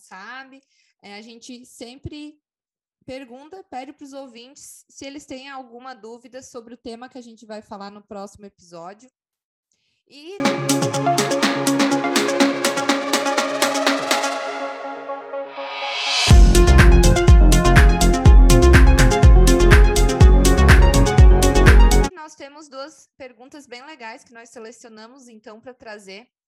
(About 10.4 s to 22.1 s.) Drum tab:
CC |----------------|----------------|----------------|x---------------|
HH |--o---o---o---o-|--o---o---o---o-|----------------|--o---o---o---o-|
SH |x-xxx-xxx-xxx-xx|x-xxx-xxx-xxx-xx|----------------|x-xxx-xxx-xxx-xx|
CP |----------------|----------------|----------------|----x-------x---|
SD |o-----o-o--o--o-|o-o-o-o-o-o-o-o-|----------------|----------------|
T2 |---o------------|---o---------o--|----------------|------o---------|
BD |----------------|----------------|----------------|o---o---o---o---|

CC |----------------|----------------|
HH |--o---o---o---o-|--o---o---o---o-|
SH |x-xxx-xxx-xxx-xx|x-xxx-xxx-xxx-xx|
CP |----x-x-----x---|----x-------x---|
SD |----------------|----------------|
T2 |--o---o-o-------|------o---------|
BD |o---o---o---o---|o---o---o---o---|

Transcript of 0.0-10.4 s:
sabe, é, a gente sempre pergunta, pede para os ouvintes se eles têm alguma dúvida sobre o tema que a gente vai falar no próximo episódio. E